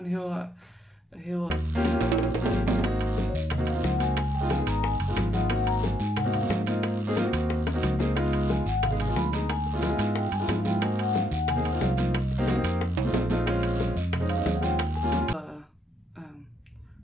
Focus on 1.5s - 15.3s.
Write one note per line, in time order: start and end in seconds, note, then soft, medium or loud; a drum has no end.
1.50 1.95 D#2 loud
1.50 high bongo medium
1.50 high conga soft
1.50 high timbale loud
1.50 long guiro medium
1.68 high conga soft
1.75 1.82 A#3 loud
1.75 1.82 C#4 medium
1.75 1.82 F4 medium
1.75 1.83 G4 loud
1.83 1.90 A#3 loud
1.83 1.90 C#4 medium
1.83 1.91 F4 medium
1.83 1.91 G4 loud
1.83 high bongo medium
1.83 high conga loud
1.83 high timbale medium
1.83 short guiro medium
1.92 2.27 A#3 medium
1.92 2.28 C#4 medium
1.92 2.28 F4 medium
1.92 2.28 G4 medium
2.01 2.32 A#1 loud
2.01 high bongo soft
2.01 high conga soft
2.01 high timbale medium
2.01 short guiro medium
2.12 high timbale loud
2.18 high bongo medium
2.18 high conga soft
2.18 long guiro medium
2.23 high timbale medium
2.34 2.50 A#1 medium
2.34 high bongo medium
2.34 high conga soft
2.34 high timbale medium
2.42 2.60 A#3 medium
2.42 2.60 C#4 medium
2.42 2.60 F4 medium
2.42 2.61 G4 loud
2.46 low timbale loud
2.51 3.28 G#1 loud
2.51 low bongo medium
2.51 high conga medium
2.51 short guiro medium
2.67 2.79 A#3 medium
2.67 2.79 C#4 medium
2.67 2.79 F4 medium
2.67 2.80 G4 medium
2.67 low bongo medium
2.67 high conga medium
2.67 low timbale loud
2.67 short guiro medium
2.79 3.30 A#3 medium
2.79 low timbale medium
2.83 3.30 C4 medium
2.83 3.31 D#4 medium
2.83 3.31 F#4 loud
2.83 high bongo medium
2.83 high timbale loud
2.83 long guiro medium
3.01 high conga soft
3.01 high timbale medium
3.18 high bongo medium
3.18 high conga medium
3.18 short guiro medium
3.29 3.35 C#5 medium
3.34 3.80 D#2 medium
3.34 3.69 D#5 medium
3.34 high conga soft
3.34 short guiro medium
3.50 high bongo medium
3.50 high conga soft
3.50 low conga medium
3.50 high timbale loud
3.50 long guiro medium
3.58 3.70 A#3 medium
3.58 3.71 C4 medium
3.58 3.71 D#4 medium
3.58 3.71 F#4 medium
3.67 3.83 F5 medium
3.67 high conga soft
3.67 high timbale medium
3.74 3.92 A#3 medium
3.74 3.93 C4 medium
3.74 3.93 D#4 medium
3.74 3.93 F4 medium
3.83 4.61 C#2 medium
3.83 4.02 F#5 medium
3.83 high bongo medium
3.83 low bongo medium
3.83 high conga medium
3.83 short guiro medium
3.98 4.16 A#3 medium
3.98 4.17 C4 medium
3.98 4.17 D#4 medium
3.98 4.17 F#4 medium
3.98 4.17 G#5 medium
3.98 high timbale medium
3.98 short guiro medium
4.17 4.33 G#5 loud
4.17 high bongo medium
4.17 high conga soft
4.17 high timbale loud
4.17 long guiro medium
4.34 4.50 G5 loud
4.34 high bongo soft
4.34 high conga soft
4.41 4.47 G#3 medium
4.41 4.48 B3 medium
4.41 4.48 D#4 medium
4.41 4.48 F4 medium
4.49 4.56 G#3 medium
4.49 4.56 B3 medium
4.49 4.56 D#4 medium
4.49 4.57 F4 medium
4.49 4.68 G#5 loud
4.49 high bongo medium
4.49 high conga loud
4.49 high timbale medium
4.49 short guiro medium
4.58 4.94 G#3 medium
4.58 4.94 B3 medium
4.58 4.94 D#4 medium
4.58 4.94 G#4 medium
4.67 4.98 G#1 medium
4.67 4.75 A#5 loud
4.67 high bongo soft
4.67 high timbale medium
4.67 short guiro medium
4.83 5.15 G#5 loud
4.83 high bongo medium
4.83 high conga soft
4.83 long guiro medium
5.00 5.16 F#1 medium
5.00 high conga soft
5.00 high timbale medium
5.08 5.26 G#3 medium
5.08 5.26 B3 medium
5.08 5.27 D#4 medium
5.08 5.27 F4 medium
5.17 5.94 G#1 loud
5.17 high bongo medium
5.17 low bongo medium
5.17 high conga medium
5.17 high timbale medium
5.17 short guiro medium
5.33 5.45 G#3 medium
5.33 5.45 B3 medium
5.33 5.46 D#4 medium
5.33 5.46 F4 medium
5.33 5.68 F#5 medium
5.33 high bongo soft
5.33 high conga medium
5.33 short guiro medium
5.50 5.97 A#3 medium
5.50 5.97 C4 medium
5.50 5.97 D#4 medium
5.50 5.98 F#4 medium
5.50 high bongo medium
5.50 high timbale loud
5.50 long guiro medium
5.67 5.74 A#5 loud
5.67 high conga soft
5.67 high timbale medium
5.83 6.18 G#5 medium
5.83 high bongo medium
5.83 high conga medium
5.83 short guiro medium
6.00 6.47 G#2 medium
6.00 short guiro medium
6.16 6.34 F#5 loud
6.16 high bongo medium
6.16 high conga soft
6.16 low conga medium
6.16 high timbale medium
6.16 long guiro medium
6.24 6.37 A#3 medium
6.24 6.37 C4 medium
6.24 6.37 D#4 medium
6.24 6.38 F#4 medium
6.33 6.68 F5 medium
6.33 high conga soft
6.33 low conga medium
6.33 high timbale medium
6.41 6.59 A#3 medium
6.41 6.59 C4 medium
6.41 6.60 D#4 medium
6.41 6.60 F#4 medium
6.49 7.27 G#2 medium
6.49 high bongo medium
6.49 low bongo medium
6.49 high conga medium
6.49 low timbale medium
6.49 short guiro medium
6.66 6.96 A#3 medium
6.66 6.96 C4 medium
6.66 6.97 D#4 medium
6.66 6.97 F4 medium
6.66 6.98 D#5 medium
6.66 high timbale medium
6.66 short guiro medium
6.83 high bongo medium
6.83 high conga soft
6.83 high timbale medium
6.83 long guiro medium
7.00 high bongo soft
7.00 high conga soft
7.07 7.14 A#3 medium
7.07 7.14 C4 medium
7.07 7.14 D#4 medium
7.07 7.15 G#4 loud
7.16 7.22 A#3 medium
7.16 7.22 C4 medium
7.16 7.23 D#4 medium
7.16 7.23 F4 loud
7.16 high bongo medium
7.16 high conga loud
7.16 high timbale medium
7.16 short guiro medium
7.23 7.59 A#3 medium
7.23 7.59 C4 medium
7.23 7.60 D#4 medium
7.23 7.60 F#4 medium
7.33 7.79 D#2 medium
7.33 high bongo soft
7.33 high timbale loud
7.33 short guiro medium
7.50 high bongo medium
7.50 high conga soft
7.50 long guiro medium
7.67 high bongo loud
7.67 high conga soft
7.67 high timbale medium
7.73 7.92 A#3 medium
7.73 7.92 C4 medium
7.73 7.92 D#4 medium
7.73 7.93 F#4 medium
7.83 8.60 C#2 loud
7.83 low bongo medium
7.83 high conga medium
7.83 high timbale loud
7.83 short guiro medium
7.99 8.11 A#3 medium
7.99 8.11 C4 medium
7.99 8.12 D#4 medium
7.99 8.12 G#4 medium
7.99 low bongo medium
7.99 short guiro medium
8.15 8.63 G#3 medium
8.15 8.63 B3 medium
8.15 8.63 D#4 medium
8.15 8.63 F4 loud
8.15 high bongo medium
8.15 high timbale loud
8.15 long guiro medium
8.33 high conga soft
8.33 high timbale medium
8.49 8.66 G#5 medium
8.49 high bongo medium
8.49 high conga loud
8.49 short guiro medium
8.66 9.12 G#1 medium
8.66 8.82 F#5 medium
8.66 high conga soft
8.66 short guiro medium
8.83 8.99 F5 loud
8.83 high bongo medium
8.83 high conga soft
8.83 low conga medium
8.83 high timbale loud
8.83 long guiro medium
8.90 9.02 G#3 medium
8.90 9.03 B3 medium
8.90 9.03 D#4 medium
8.90 9.03 G#4 medium
9.00 9.17 G#5 loud
9.00 high conga soft
9.00 low conga medium
9.00 high timbale medium
9.07 9.25 G#3 medium
9.07 9.25 B3 medium
9.07 9.26 D#4 medium
9.07 9.26 F4 medium
9.16 9.93 D2 medium
9.16 9.24 B5 medium
9.16 high bongo medium
9.16 low bongo medium
9.16 high conga medium
9.16 short guiro medium
9.32 9.49 G#3 medium
9.32 9.50 B3 medium
9.32 9.50 D#4 medium
9.32 9.50 G#4 medium
9.32 9.49 A#5 medium
9.32 high timbale medium
9.32 short guiro medium
9.49 10.18 G#5 loud
9.49 high bongo medium
9.49 high timbale medium
9.49 long guiro medium
9.66 high bongo soft
9.66 high conga soft
9.73 9.79 G#3 medium
9.73 9.80 B3 medium
9.73 9.80 E4 medium
9.73 9.81 F4 medium
9.81 9.88 G#3 medium
9.81 9.88 B3 medium
9.81 9.88 E4 medium
9.81 9.89 F4 medium
9.81 high bongo medium
9.81 high conga loud
9.81 high timbale medium
9.81 short guiro medium
9.90 10.25 G#3 medium
9.90 10.25 B3 medium
9.90 10.26 E4 medium
9.90 10.26 F4 medium
9.99 10.30 G#2 medium
9.99 high bongo soft
9.99 high timbale medium
9.99 short guiro medium
10.15 10.32 G5 loud
10.15 high bongo medium
10.15 high conga soft
10.15 long guiro medium
10.32 10.47 G2 medium
10.32 10.48 G#5 medium
10.32 high timbale medium
10.40 10.58 G#3 medium
10.40 10.58 B3 medium
10.40 10.58 E4 medium
10.40 10.59 F4 medium
10.48 11.26 G#2 loud
10.48 10.65 F5 medium
10.48 high bongo medium
10.48 low bongo medium
10.48 high conga medium
10.48 high timbale medium
10.48 low timbale medium
10.48 short guiro medium
10.65 10.77 G#3 medium
10.65 10.77 B3 medium
10.65 10.77 E4 medium
10.65 10.78 F4 medium
10.65 10.74 G5 medium
10.65 high bongo soft
10.65 high conga medium
10.65 short guiro medium
10.81 11.28 A#3 medium
10.81 11.28 C4 medium
10.81 11.28 D#4 medium
10.81 11.29 F#4 medium
10.81 10.98 G#5 medium
10.81 high bongo medium
10.81 high conga soft
10.81 high timbale loud
10.81 long guiro medium
10.99 11.16 F#5 loud
10.99 high conga soft
10.99 high timbale medium
11.15 11.33 F5 medium
11.15 high bongo medium
11.15 high conga loud
11.15 short guiro medium
11.31 11.78 D#2 medium
11.31 11.48 F#5 loud
11.31 high conga soft
11.31 short guiro medium
11.48 11.64 G#5 loud
11.48 high bongo medium
11.48 high conga soft
11.48 low conga medium
11.48 high timbale medium
11.48 long guiro medium
11.55 11.68 A#3 medium
11.55 11.68 C4 medium
11.55 11.68 D#4 medium
11.55 11.69 G#4 medium
11.65 11.73 F#5 medium
11.65 high conga soft
11.65 high timbale medium
11.72 11.90 A#3 medium
11.72 11.90 C4 medium
11.72 11.90 D#4 medium
11.72 11.91 F4 medium
11.81 12.58 C2 medium
11.81 11.90 F5 medium
11.81 high bongo medium
11.81 low bongo medium
11.81 high conga medium
11.81 low timbale medium
11.81 short guiro medium
11.97 12.14 A#3 medium
11.97 12.14 C4 medium
11.97 12.15 D#4 medium
11.97 12.15 F4 medium
11.97 13.27 D#5 medium
11.97 high conga medium
11.97 high timbale medium
11.97 short guiro medium
12.14 high bongo medium
12.14 high conga soft
12.14 high timbale loud
12.14 long guiro medium
12.31 high bongo soft
12.31 high conga soft
12.38 12.45 A#3 medium
12.38 12.45 C4 medium
12.38 12.45 D#4 medium
12.38 12.46 G4 loud
12.47 12.53 A#3 medium
12.47 12.54 C4 medium
12.47 12.54 D#4 medium
12.47 12.54 F#4 loud
12.47 high bongo medium
12.47 high conga loud
12.47 high timbale medium
12.47 short guiro medium
12.55 12.80 A#3 medium
12.55 12.81 C4 medium
12.55 12.81 D#4 medium
12.55 12.81 G4 medium
12.63 12.95 F2 medium
12.63 high bongo soft
12.63 high timbale medium
12.63 short guiro medium
12.81 high bongo medium
12.81 high conga soft
12.81 long guiro medium
12.97 13.12 C2 medium
12.97 high conga soft
12.97 high timbale loud
13.04 13.22 A3 medium
13.04 13.23 C4 medium
13.04 13.23 D#4 medium
13.04 13.23 F4 medium
13.13 13.90 A#1 loud
13.13 high bongo medium
13.13 low bongo medium
13.13 high conga medium
13.13 low timbale loud
13.13 short guiro medium
13.29 13.41 A3 medium
13.29 13.42 C4 medium
13.29 13.42 D#4 medium
13.29 13.42 F4 loud
13.29 high bongo soft
13.29 low timbale medium
13.29 short guiro medium
13.46 13.93 G#3 medium
13.46 13.93 C4 medium
13.46 13.93 C#4 medium
13.46 13.94 F4 loud
13.46 high bongo medium
13.46 high conga soft
13.46 high timbale loud
13.46 long guiro medium
13.63 high conga soft
13.63 high timbale medium
13.80 high bongo medium
13.80 high conga loud
13.80 short guiro medium
13.96 14.42 F2 medium
13.96 14.31 D#5 medium
13.96 high conga soft
13.96 short guiro medium
14.13 high bongo medium
14.13 high conga soft
14.13 low conga medium
14.13 high timbale medium
14.13 long guiro medium
14.20 14.32 G#3 medium
14.20 14.33 C4 medium
14.20 14.33 C#4 medium
14.20 14.33 D#4 medium
14.29 14.57 F5 loud
14.29 high timbale medium
14.36 14.54 G#3 medium
14.36 14.55 C4 medium
14.36 14.55 C#4 medium
14.36 14.55 D#4 medium
14.46 15.23 D#2 loud
14.46 high bongo medium
14.46 low bongo medium
14.46 high conga medium
14.46 low timbale medium
14.46 short guiro medium
14.56 14.63 F#5 medium
14.61 14.78 G#3 medium
14.61 14.79 C4 medium
14.61 14.79 C#4 medium
14.61 14.79 F4 medium
14.61 14.94 G5 loud
14.61 high conga medium
14.61 high timbale medium
14.61 short guiro medium
14.79 high bongo medium
14.79 high conga soft
14.79 high timbale loud
14.79 long guiro medium
14.95 15.27 G#5 loud
14.95 high bongo soft
14.95 high conga soft
15.03 15.09 G3 medium
15.03 15.10 A#3 medium
15.03 15.10 C#4 medium
15.03 15.10 F4 medium
15.11 15.18 G3 medium
15.11 15.18 A#3 medium
15.11 15.18 C#4 medium
15.11 15.19 F4 medium
15.11 high bongo medium
15.11 high conga loud
15.11 high timbale medium
15.11 short guiro medium
15.19 15.33 G3 medium
15.19 15.33 A#3 medium
15.19 15.33 C#4 medium
15.19 15.33 F4 medium
15.28 15.33 A#1 medium
15.28 15.33 G#5 loud
15.28 high bongo soft
15.28 high timbale medium
15.28 short guiro medium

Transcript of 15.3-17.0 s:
eh, ehm,